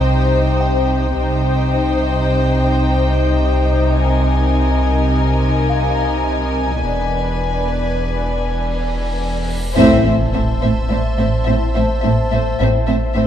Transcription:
0.00 1.13 C2 medium
0.00 1.14 C2 medium
0.00 1.13 C3 medium
0.00 1.14 D#4 medium
0.00 1.13 C5 medium
0.00 1.17 C5 medium
0.00 1.14 D#5 soft
0.00 1.13 G5 medium
0.00 1.16 G5 medium
0.61 2.26 G5 soft
1.15 6.85 C2 medium
1.15 6.81 C2 medium
1.15 6.81 C3 medium
1.15 6.80 D#4 medium
1.15 3.95 C5 medium
1.15 3.97 C5 medium
1.15 6.81 D#5 medium
1.15 3.96 G5 medium
4.00 6.81 A#4 soft
4.00 6.86 A#4 medium
4.00 9.52 G#5 medium
4.00 9.78 G#5 soft
5.69 7.39 F5 soft
6.84 9.76 E1 medium
6.84 9.52 E1 soft
6.84 9.52 E2 soft
6.84 9.52 D4 soft
6.84 9.52 B4 soft
6.84 9.77 B4 medium
6.84 9.77 D5 soft
6.84 cymbal swell soft
9.75 12.55 A1 medium
9.75 10.04 A1 medium
9.75 9.94 A2 medium
9.75 10.03 A2 medium
9.75 10.58 A2 medium
9.75 10.02 C4 medium
9.75 10.03 C4 medium
9.75 10.03 E4 medium
9.75 10.03 C5 medium
9.75 12.55 C5 medium
9.75 10.03 E5 medium
9.75 12.55 E5 medium
9.75 12.55 A5 medium
9.75 sub drop medium
10.05 10.14 A1 soft
10.05 10.13 A2 soft
10.05 10.22 A2 soft
10.05 10.13 C4 soft
10.05 10.13 C5 soft
10.05 10.13 E5 soft
10.33 10.43 A1 medium
10.33 10.42 A2 soft
10.33 10.51 A2 soft
10.33 10.42 C4 soft
10.33 10.41 C5 soft
10.33 10.42 E5 soft
10.61 10.72 A1 soft
10.61 10.71 A2 soft
10.61 10.80 A2 medium
10.61 10.70 C4 soft
10.61 10.69 C5 soft
10.61 10.70 E5 soft
10.89 11.01 A1 medium
10.89 10.97 A2 medium
10.89 11.08 A3 soft
10.89 10.98 C4 soft
10.89 11.00 C5 soft
10.89 12.55 D5 soft
10.89 10.97 E5 soft
11.18 11.26 A2 medium
11.18 11.36 A2 medium
11.18 11.28 C4 soft
11.18 11.27 C5 soft
11.18 11.26 E5 soft
11.22 11.30 A1 soft
11.46 11.57 A1 medium
11.46 11.54 A2 medium
11.46 11.64 A2 soft
11.46 11.55 C4 soft
11.46 11.67 C4 medium
11.46 11.67 E4 soft
11.46 11.55 C5 soft
11.46 11.54 E5 soft
11.75 11.86 A1 medium
11.75 11.83 A2 medium
11.75 11.93 A2 soft
11.75 11.84 C4 soft
11.75 11.83 C5 soft
11.75 11.83 E5 soft
12.02 12.14 A1 medium
12.02 12.20 A2 medium
12.02 12.12 A2 soft
12.02 12.12 C4 soft
12.02 12.13 C5 soft
12.02 12.10 E5 soft
12.30 12.41 A1 soft
12.30 12.39 A2 medium
12.30 12.48 A3 soft
12.30 12.40 C4 soft
12.30 12.41 C5 soft
12.30 12.38 E5 soft
12.57 12.68 A1 medium
12.57 13.27 A1 medium
12.57 12.68 A2 medium
12.57 12.77 A2 medium
12.57 12.79 C4 medium
12.57 12.68 C4 medium
12.57 12.79 E4 medium
12.57 13.27 C5 medium
12.57 13.27 E5 medium
12.57 12.68 E5 medium
12.57 13.27 A5 medium
12.61 12.69 C5 medium
12.87 12.97 A1 medium
12.87 12.96 A2 medium
12.87 13.05 A2 soft
12.87 12.95 C4 soft
12.87 12.96 C5 soft
12.87 12.95 E5 soft
13.14 13.25 A1 medium
13.14 13.23 A2 medium
13.14 13.27 A2 medium
13.14 13.25 C4 soft
13.14 13.24 C5 medium
13.14 13.22 E5 soft

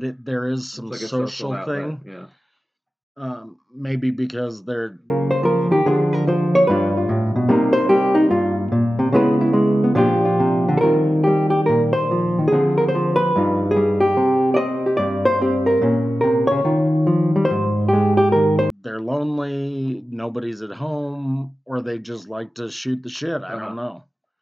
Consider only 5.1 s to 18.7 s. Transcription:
5.10 5.71 C#3 medium
5.10 5.43 F#3 medium
5.10 5.85 A#3 medium
5.10 5.84 F4 soft
5.10 5.29 A#4 medium
5.31 5.44 C5 medium
5.43 5.71 F3 medium
5.43 5.71 A#4 medium
5.71 5.85 D#3 medium
5.71 5.85 G4 medium
5.86 6.66 D3 medium
5.86 6.26 F3 soft
5.86 6.66 D4 medium
5.86 6.13 G#4 medium
6.13 6.26 A#4 loud
6.27 6.67 F3 medium
6.27 6.54 C5 medium
6.55 6.67 C#5 loud
6.67 7.08 G2 medium
6.67 7.47 G3 medium
6.67 7.47 D4 medium
6.67 6.96 F4 medium
6.67 6.94 B4 medium
6.97 7.47 F4 soft
7.09 7.35 A2 medium
7.36 7.48 B2 medium
7.49 8.29 C3 medium
7.49 7.88 G3 medium
7.49 9.13 A#3 medium
7.49 8.14 D#4 medium
7.49 7.72 A#4 medium
7.73 7.87 C5 loud
7.89 9.10 G3 medium
7.89 8.15 G4 medium
8.15 8.28 D#4 loud
8.30 8.71 G2 medium
8.30 8.57 F4 medium
8.72 8.98 A#2 medium
8.99 9.12 C3 medium
9.13 9.94 C#3 medium
9.13 9.52 G#3 medium
9.13 9.82 B3 medium
9.13 9.40 E4 medium
9.13 9.95 B4 medium
9.41 9.94 E4 medium
9.53 9.93 G#3 medium
9.84 9.95 B3 medium
9.95 10.81 A#2 loud
9.95 10.83 F3 medium
9.95 10.81 D4 medium
9.95 10.24 F4 medium
9.95 10.77 G4 medium
10.25 10.81 F4 medium
10.40 10.68 C3 medium
10.68 10.82 D3 medium
10.77 10.80 A4 medium
10.77 11.23 A#4 medium
10.83 12.37 D#3 medium
10.83 11.26 G3 soft
10.83 12.51 C4 soft
10.83 12.47 F4 soft
11.24 12.11 G3 medium
11.24 11.49 G4 medium
11.50 11.60 G4 medium
11.66 12.50 A#2 medium
11.66 11.82 A#4 medium
11.93 12.50 C5 loud
12.11 12.38 F3 medium
12.39 12.52 D#3 medium
12.48 13.19 G#4 medium
12.52 13.33 D3 medium
12.52 12.94 F3 soft
12.52 13.34 C4 soft
12.78 12.88 A#4 medium
12.89 13.15 C5 medium
12.95 13.35 F3 medium
13.16 14.00 B4 loud
13.36 14.17 G2 medium
13.36 13.75 G3 medium
13.36 14.16 D#4 soft
13.36 13.71 F4 soft
13.71 14.00 G#4 medium
13.76 14.15 G3 medium
14.00 14.51 G4 medium
14.17 14.98 C3 medium
14.17 14.56 C4 medium
14.54 15.40 C4 medium
14.54 14.58 D5 medium
14.54 14.98 D#5 loud
14.86 15.40 G4 medium
14.97 15.81 G2 medium
14.97 15.67 D5 loud
15.25 15.66 C5 loud
15.41 15.80 C4 medium
15.41 15.80 G4 medium
15.66 16.20 A#4 medium
15.82 16.63 A#2 medium
15.82 16.63 C#4 medium
16.21 16.50 C3 medium
16.21 16.47 A#4 medium
16.47 17.45 C#5 loud
16.51 16.64 C#3 medium
16.65 17.47 D#3 medium
16.65 17.91 F4 soft
17.07 17.35 F3 medium
17.36 17.49 G3 medium
17.45 17.88 C5 medium
17.50 18.70 G#2 medium
17.88 18.16 G4 medium
17.93 18.70 G#3 medium
18.17 18.32 G4 medium
18.32 18.70 D#3 medium
18.32 18.58 A#4 medium
18.59 18.70 C5 loud

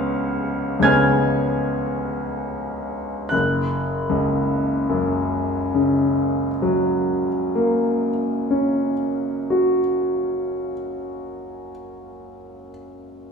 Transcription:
0.00 0.77 C#2 medium
0.00 0.77 C#3 soft
0.00 0.78 B3 medium
0.00 0.79 C#4 medium
0.00 0.79 F5 medium
0.00 0.79 C#6 medium
0.00 0.82 F6 loud
0.79 3.25 C#2 soft
0.79 3.26 C#3 soft
0.79 3.27 B3 soft
0.79 3.31 G#6 medium
0.84 3.27 C#4 soft
0.84 3.27 G#5 medium
0.84 3.27 F6 medium
3.29 6.50 F#1 soft
3.29 6.47 F#6 medium
4.10 7.28 C#2 soft
4.89 8.08 F#2 soft
5.75 8.93 C#3 soft
6.62 9.80 F#3 soft
7.55 10.74 A#3 soft
8.51 11.69 C#4 soft
9.50 12.68 F#4 soft

